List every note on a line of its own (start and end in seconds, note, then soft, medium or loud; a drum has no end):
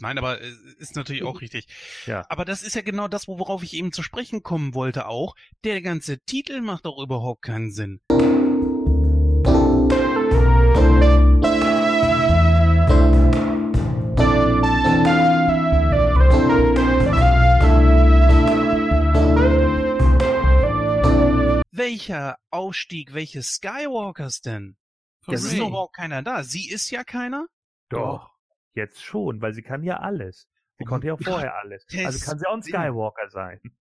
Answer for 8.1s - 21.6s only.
8.10 9.46 C4 medium
8.10 9.47 D4 medium
8.10 9.47 E4 medium
8.10 8.44 G4 medium
8.10 9.54 A4 medium
8.10 9.22 A#4 medium
8.19 cajon slap loud
8.44 cajon slap soft
8.61 muted fingered electric bass stroke soft
8.61 cajon slap soft
8.86 9.39 D2 medium
8.86 cajon slap soft
9.04 cajon slap soft
9.29 cajon slap soft
9.45 9.83 A#1 medium
9.45 10.54 C4 medium
9.45 10.54 D4 medium
9.45 10.54 E4 medium
9.45 9.55 G4 medium
9.45 cajon bass medium
9.54 10.58 A4 medium
9.71 cajon slap soft
9.90 10.17 C5 medium
9.90 cajon slap loud
10.12 10.36 A4 medium
10.12 cajon slap soft
10.31 10.69 B1 medium
10.31 10.79 A#4 medium
10.31 cajon bass medium
10.57 cajon slap soft
10.75 11.33 C2 loud
10.75 11.29 A3 medium
10.75 11.29 D4 medium
10.75 11.29 E4 medium
10.75 11.30 A4 medium
10.75 11.01 C5 medium
10.75 cajon bass loud
10.99 11.15 D5 medium
10.99 cajon slap soft
11.18 cajon slap soft
11.42 12.64 A3 medium
11.42 12.64 D4 medium
11.42 12.64 E4 medium
11.42 12.64 C5 medium
11.42 13.54 E5 loud
11.42 muted fingered electric bass stroke soft
11.42 cajon slap soft
11.61 cajon slap loud
11.87 cajon slap soft
12.03 muted fingered electric bass stroke soft
12.03 cajon bass medium
12.28 12.82 E2 medium
12.28 cajon slap soft
12.46 cajon slap soft
12.71 cajon slap soft
12.87 13.26 C2 medium
12.87 13.97 A3 medium
12.87 13.97 D4 medium
12.87 13.97 E4 medium
12.87 13.97 C5 medium
12.87 cajon bass medium
13.13 cajon bass medium
13.33 cajon slap loud
13.55 cajon slap soft
13.74 14.12 A1 loud
13.74 cajon bass loud
14.00 cajon slap soft
14.17 14.76 A#1 loud
14.17 14.72 C4 medium
14.17 14.72 D4 medium
14.17 14.72 E4 medium
14.17 14.72 A4 medium
14.17 14.59 D5 loud
14.17 cajon bass loud
14.41 cajon slap soft
14.61 15.02 A5 loud
14.61 cajon slap soft
14.84 16.07 E3 medium
14.84 16.06 C4 medium
14.84 16.06 D4 medium
14.84 16.07 A4 medium
14.84 muted fingered electric bass stroke soft
14.84 cajon bass medium
15.05 15.50 F5 loud
15.05 cajon slap loud
15.30 cajon slap soft
15.46 15.94 E5 medium
15.46 muted fingered electric bass stroke medium
15.46 cajon slap soft
15.71 15.87 D2 medium
15.71 cajon slap soft
15.89 16.11 A#1 medium
15.89 16.18 D5 medium
15.89 cajon slap soft
16.14 16.31 C2 medium
16.14 16.22 B4 medium
16.14 cajon slap soft
16.20 16.48 C5 medium
16.30 17.40 C4 medium
16.30 17.40 D4 medium
16.30 17.40 E4 medium
16.30 17.41 A4 medium
16.30 cajon bass medium
16.49 16.75 A#4 medium
16.57 16.95 A#1 medium
16.57 cajon slap soft
16.76 17.08 C5 medium
16.76 cajon slap loud
17.00 17.16 A1 medium
17.00 cajon bass loud
17.06 17.12 D5 medium
17.13 17.23 E5 medium
17.17 17.55 B1 medium
17.17 cajon bass medium
17.22 17.65 F5 loud
17.43 cajon slap soft
17.61 18.35 C2 medium
17.61 18.15 A3 medium
17.61 18.15 D4 medium
17.61 18.15 E4 medium
17.61 18.16 A4 medium
17.61 19.34 E5 loud
17.61 cajon bass loud
17.84 cajon slap soft
18.04 cajon slap soft
18.29 18.96 A3 medium
18.29 18.96 D4 medium
18.29 18.96 E4 medium
18.29 18.97 A4 medium
18.29 cajon bass medium
18.48 cajon slap loud
18.72 muted fingered electric bass stroke soft
18.72 cajon slap soft
18.90 19.64 D2 medium
18.90 cajon slap soft
19.14 20.52 A3 medium
19.14 20.52 D4 medium
19.14 19.20 D#4 soft
19.14 20.53 A4 medium
19.14 cajon bass medium
19.22 20.56 E4 medium
19.33 20.16 C5 medium
19.33 cajon slap soft
19.58 cajon slap soft
19.76 muted fingered electric bass stroke soft
19.76 cajon slap soft
20.00 20.16 C2 medium
20.00 cajon bass medium
20.20 20.65 C5 medium
20.20 cajon slap loud
20.42 20.59 C2 medium
20.42 cajon slap soft
20.60 20.99 A1 medium
20.60 21.63 D5 medium
20.60 cajon slap soft
20.87 cajon slap soft
21.03 21.63 A#1 loud
21.03 21.57 C4 medium
21.03 21.58 D4 medium
21.03 21.58 E4 medium
21.03 21.58 A4 medium
21.03 cajon bass loud
21.27 cajon slap soft
21.47 cajon slap soft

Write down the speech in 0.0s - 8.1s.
Nein, aber äh, ist natürlich auch richtig. Ja. Aber das ist ja genau das, worauf ich eben zu sprechen kommen wollte auch. Der ganze Titel macht doch überhaupt keinen Sinn.